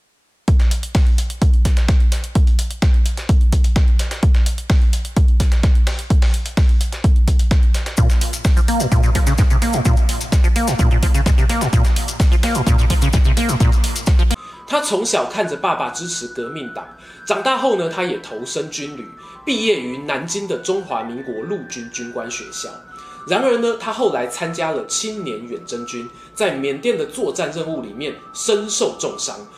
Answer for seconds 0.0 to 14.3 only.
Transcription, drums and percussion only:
0.48 kick, closed hi-hat
0.60 snare, closed hi-hat
0.71 closed hi-hat
0.83 closed hi-hat
0.95 kick, snare, closed hi-hat, open hi-hat
1.07 closed hi-hat
1.18 closed hi-hat
1.30 closed hi-hat
1.42 kick, closed hi-hat
1.53 closed hi-hat
1.65 kick, snare, closed hi-hat
1.77 snare, closed hi-hat
1.88 kick, snare, closed hi-hat
2.00 closed hi-hat
2.12 snare, closed hi-hat
2.24 closed hi-hat
2.35 kick, closed hi-hat
2.47 closed hi-hat
2.59 closed hi-hat
2.71 closed hi-hat
2.82 kick, snare, closed hi-hat
2.94 closed hi-hat
3.06 closed hi-hat
3.17 snare, closed hi-hat
3.29 kick, closed hi-hat
3.41 closed hi-hat
3.52 kick, closed hi-hat
3.64 closed hi-hat
3.76 kick, snare, closed hi-hat
3.88 closed hi-hat
3.99 snare, closed hi-hat
4.11 snare, closed hi-hat
4.23 kick, closed hi-hat
4.35 snare, closed hi-hat
4.46 closed hi-hat
4.58 closed hi-hat
4.70 kick, snare, closed hi-hat, open hi-hat
4.81 closed hi-hat
4.93 closed hi-hat
5.05 closed hi-hat
5.17 kick, closed hi-hat
5.28 closed hi-hat
5.40 kick, snare, closed hi-hat
5.52 snare, closed hi-hat
5.63 kick, snare, closed hi-hat
5.75 closed hi-hat
5.87 snare, closed hi-hat, open hi-hat
5.99 closed hi-hat
6.10 kick, closed hi-hat
6.22 snare, closed hi-hat, open hi-hat
6.34 closed hi-hat
6.46 closed hi-hat
6.57 kick, snare, closed hi-hat, open hi-hat
6.69 closed hi-hat
6.81 closed hi-hat
6.92 snare, closed hi-hat
7.04 kick, closed hi-hat
7.16 closed hi-hat
7.28 kick, closed hi-hat
7.39 closed hi-hat
7.51 kick, snare, closed hi-hat
7.63 closed hi-hat
7.74 snare, closed hi-hat
7.86 snare, closed hi-hat
7.97 kick, closed hi-hat, maracas
8.10 snare, closed hi-hat, maracas
8.21 closed hi-hat, open hi-hat
8.33 closed hi-hat, maracas
8.44 kick, snare, closed hi-hat, open hi-hat, maracas
8.57 closed hi-hat, maracas
8.68 closed hi-hat, open hi-hat
8.80 closed hi-hat, maracas
8.92 kick, closed hi-hat, maracas
9.03 closed hi-hat, maracas
9.15 kick, snare, closed hi-hat, open hi-hat
9.27 snare, closed hi-hat, maracas
9.38 kick, snare, closed hi-hat, maracas
9.50 closed hi-hat, maracas
9.62 snare, closed hi-hat, open hi-hat
9.73 closed hi-hat, maracas
9.85 kick, closed hi-hat, maracas
9.96 closed hi-hat, maracas
10.09 closed hi-hat, open hi-hat
10.21 closed hi-hat, maracas
10.32 kick, snare, closed hi-hat, maracas
10.44 closed hi-hat, maracas
10.56 closed hi-hat, open hi-hat
10.67 snare, closed hi-hat, maracas
10.79 kick, closed hi-hat, maracas
10.91 closed hi-hat, maracas
11.03 kick, closed hi-hat, open hi-hat
11.14 closed hi-hat, maracas
11.26 kick, snare, closed hi-hat, maracas
11.38 closed hi-hat, maracas
11.49 snare, closed hi-hat, open hi-hat
11.61 snare, closed hi-hat, maracas
11.73 kick, closed hi-hat, maracas
11.84 snare, closed hi-hat, maracas
11.96 closed hi-hat, open hi-hat
12.08 closed hi-hat, maracas
12.20 kick, snare, closed hi-hat, open hi-hat, maracas
12.32 closed hi-hat, maracas
12.43 snare, open hi-hat
12.55 closed hi-hat, maracas
12.67 kick, closed hi-hat, maracas
12.78 closed hi-hat, maracas
12.90 kick, closed hi-hat, open hi-hat
13.02 closed hi-hat, maracas
13.13 kick, snare, closed hi-hat, maracas
13.25 closed hi-hat, maracas
13.37 snare, closed hi-hat, open hi-hat
13.49 closed hi-hat, maracas
13.60 kick, closed hi-hat, maracas
13.72 closed hi-hat, maracas
13.84 closed hi-hat, open hi-hat
13.96 closed hi-hat, maracas
14.06 kick, snare, closed hi-hat, maracas
14.19 closed hi-hat, maracas
14.31 closed hi-hat, open hi-hat

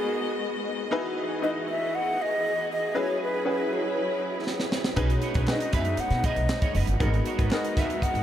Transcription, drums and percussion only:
4.47 snare
4.60 snare
4.72 snare
4.84 snare
4.96 kick, closed hi-hat
5.10 closed hi-hat
5.22 closed hi-hat
5.34 kick, closed hi-hat
5.48 snare, clap
5.60 closed hi-hat
5.73 kick, closed hi-hat
5.85 closed hi-hat
5.97 closed hi-hat
6.10 snare, closed hi-hat
6.24 kick, closed hi-hat
6.36 closed hi-hat
6.49 snare, clap
6.62 kick, closed hi-hat
6.75 open hi-hat
6.87 closed hi-hat
7.00 kick, closed hi-hat
7.14 closed hi-hat
7.26 closed hi-hat
7.39 kick, closed hi-hat
7.51 snare, clap
7.64 closed hi-hat
7.77 kick, snare, closed hi-hat
7.90 closed hi-hat
8.02 kick, closed hi-hat
8.15 closed hi-hat

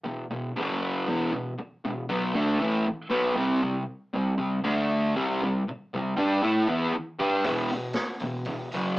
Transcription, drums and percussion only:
7.44 kick, open hi-hat
7.69 open hi-hat
7.93 snare, open hi-hat
8.20 kick, open hi-hat
8.45 kick, open hi-hat
8.72 open hi-hat

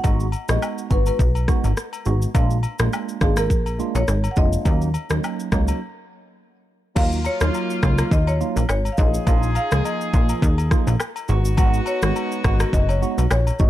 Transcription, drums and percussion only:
0.04 kick, high agogo, shaker
0.20 shaker
0.32 high agogo, shaker
0.48 cross-stick, shaker
0.62 high agogo, low woodblock, shaker
0.78 shaker
0.91 kick, shaker
1.06 high agogo, shaker
1.19 kick, shaker
1.35 high agogo, shaker
1.48 kick, cross-stick, shaker
1.64 high agogo, shaker
1.77 cross-stick, shaker
1.93 high agogo, shaker
2.05 shaker
2.22 shaker
2.35 kick, high agogo, shaker
2.50 shaker
2.63 high agogo, shaker
2.79 cross-stick, shaker
2.93 high agogo, low woodblock, shaker
3.09 shaker
3.21 kick, cross-stick, shaker
3.36 cross-stick, high agogo, shaker
3.50 kick, shaker
3.66 high agogo, shaker
3.80 shaker
3.95 high agogo, shaker
4.08 cross-stick, shaker
4.24 high agogo, shaker
4.36 kick, shaker
4.53 shaker
4.65 kick, high agogo, shaker
4.81 shaker
4.94 high agogo, shaker
5.10 cross-stick, shaker
5.24 high agogo, low woodblock, shaker
5.40 shaker
5.52 kick, cross-stick, shaker
5.68 high agogo, shaker
6.96 kick, crash, high agogo, shaker
7.12 shaker
7.25 high agogo, shaker
7.40 cross-stick, shaker
7.54 high agogo, shaker
7.70 shaker
7.83 kick, cross-stick, shaker
7.98 cross-stick, high agogo, shaker
8.11 kick, shaker
8.27 high agogo, shaker
8.41 shaker
8.57 high agogo, shaker
8.69 cross-stick, low woodblock, shaker
8.85 high agogo, shaker
8.97 kick, shaker
9.14 shaker
9.27 kick, high agogo, shaker
9.43 shaker
9.55 high agogo, shaker
9.71 cross-stick, shaker
9.85 high agogo, shaker
10.01 shaker
10.13 kick, shaker
10.29 high agogo, shaker
10.42 kick, shaker
10.58 high agogo, shaker
10.71 kick, cross-stick, shaker
10.87 high agogo, shaker
11.00 cross-stick, low woodblock, shaker
11.16 high agogo, shaker
11.28 shaker
11.45 shaker
11.57 kick, high agogo, shaker
11.73 shaker
11.86 high agogo, shaker
12.02 cross-stick, shaker
12.16 high agogo, shaker
12.32 shaker
12.44 kick, cross-stick, shaker
12.60 cross-stick, high agogo, shaker
12.73 kick, shaker
12.89 high agogo, shaker
13.03 shaker
13.18 high agogo, shaker
13.31 cross-stick, low woodblock, shaker
13.47 high agogo, shaker
13.59 kick, shaker

